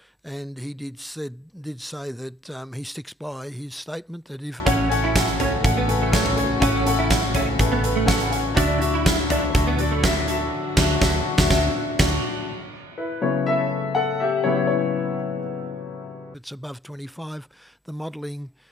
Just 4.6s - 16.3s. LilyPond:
<<
  \new Staff \with { instrumentName = "Grand piano" } { \time 4/4 \key a \mixolydian \tempo 4 = 123 <cis' a' fis''>8 <cis' a' fis''>8 <cis' a' fis''>8 <cis' a' cis''>8 <cis' a' fis''>8 <cis' a' b'>8 <cis' a' cis''>8 <cis' a' cis''>8 | <cis' a' fis''>8 <cis' a' fis''>8 <cis' a' fis''>8 <cis' a' e''>8 <cis' a' b'>8 <cis' a' b'>8 <cis' a' fis''>8 <cis' a' fis''>8 | <d' fis' e''>8 <d' fis' e''>8 <d' fis' e''>8 <d' fis' e''>8 <d' fis' e''>8 <d' fis' d''>8 <d' fis' e''>8 <d' fis' e''>8 | r8 <d' fis' e''>8 <d' fis' e''>8 r16 <d' fis' e''>16 <d' fis' e''>8 r8 <d' fis'>8 r8 |
r4 <e' b'>8 <e' cis''>8 <a' e''>4 <a' fis''>8 <g' e''>8 | <e' cis''>8 <e' cis''>4. r2 | }
  \new Staff \with { instrumentName = "Grand piano" } { \clef bass \time 4/4 \key a \mixolydian a,4. r2 r8 | a,4. r2 r8 | d4. r2 r8 | r1 |
r4. <cis fis b>2~ <cis fis b>8 | <cis fis b>4. r2 r8 | }
  \new Staff \with { instrumentName = "Clean electric guitar" } { \time 4/4 \key a \mixolydian cis'8 r16 e'8 r16 cis'16 r8 b16 r16 a8 r8. | cis'8 r16 e'8 r16 cis'16 r8 b16 r16 a8 r8. | d'8 r16 e'8 r16 d'16 r8 b16 r16 a8 r8. | r1 |
r1 | r1 | }
  \new Staff \with { instrumentName = "String section" } { \time 4/4 \key a \mixolydian << { fis'1~ | fis'1 | e'1 | fis'1 |
r1 | r1 | } \\ { <cis a>1~ | <cis a>1 | <d fis>1~ | <d fis>1 |
r1 | r1 | } >> }
  \new Staff \with { instrumentName = "Fingered electric bass" } { \clef bass \time 4/4 \key a \mixolydian a,,2 a,,2 | a,,2 a,,2 | d,2 d,2 | r8 d,8 d,8 r16 d,16 d,8 r8 d,8 r8 |
r1 | r1 | }
  \new DrumStaff \with { instrumentName = "Drums" } \drummode { \time 4/4 <hh bd>8 hh8 <hh bd sn>16 hh16 <hh tomfh>8 <hh bd>8 hh8 <hh bd sn>16 tomfh16 hh8 | <hh bd>8 hh8 <hh bd sn>8 <hh tomfh>8 <hh bd>8 hh8 <hh bd sn>16 hh16 hh8 | <hh bd>8 hh8 <hh bd sn>8 <hh tomfh>8 <hh bd>8 hh8 <hh bd sn>8 hh8 | r8 <cymc bd sn>8 <bd sn>8. <bd sn>16 <bd sn>4 <cymc bd sn>4 |
r4 r4 r4 r4 | r4 r4 r4 r4 | }
>>